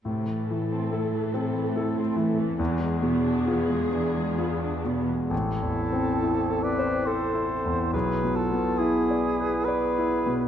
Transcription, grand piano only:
X:1
M:3/4
L:1/8
Q:1/4=69
K:Am
V:1 name="Grand piano"
A,, E, [EA] C [EA] E, | E,, B,, [F^G] D [FG] B,, | (3A,,, E,, C (3E A c (3A E E,, | (3B,,, B,, B, (3E d B (3d E B,, |]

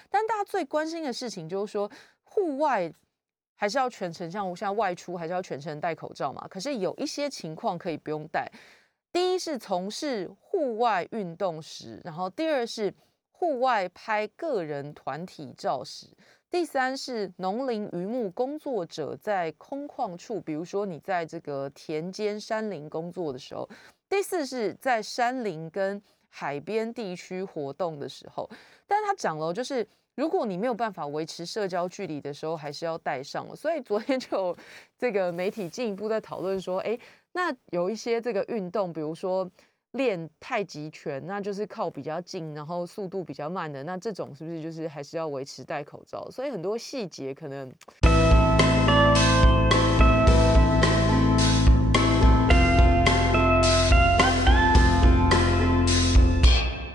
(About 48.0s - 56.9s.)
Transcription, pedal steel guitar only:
X:1
M:4/4
L:1/8
Q:1/4=107
K:Am
V:1 name="Pedal steel guitar"
e3 d c3 e- | e2 z6 | f3 e2 f g a- | a6- a z |]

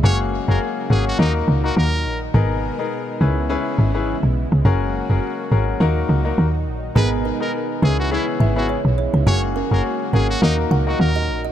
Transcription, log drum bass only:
X:1
M:4/4
L:1/16
Q:"Swing 16ths" 1/4=104
K:F#mix
V:1 name="Log drum bass" clef=bass
F,,,3 F,,, z2 G,,,2 D,,2 C,,2 D,,2 A,,,2 | G,,,3 z3 C,,3 z G,,,3 B,,,2 C,, | F,,,3 F,,, z2 G,,,2 D,,2 C,,2 D,,2 A,,,2 | G,,,3 z3 C,,3 z G,,,3 B,,,2 C,, |
F,,,3 F,,, z2 G,,,2 D,,2 C,,2 D,,2 A,,,2 |]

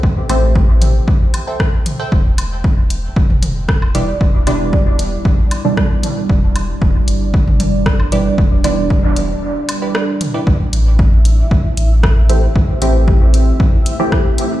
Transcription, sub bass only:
X:1
M:4/4
L:1/8
Q:1/4=115
K:Am
V:1 name="Sub bass" clef=bass
A,,,4 z4 | E,,,4 E,,,4 | E,,,4 z4 | E,,,2 E,,, G,,,4- G,,, |
E,,,4 z4 | A,,,4 A,,,4 | A,,,4 z4 |]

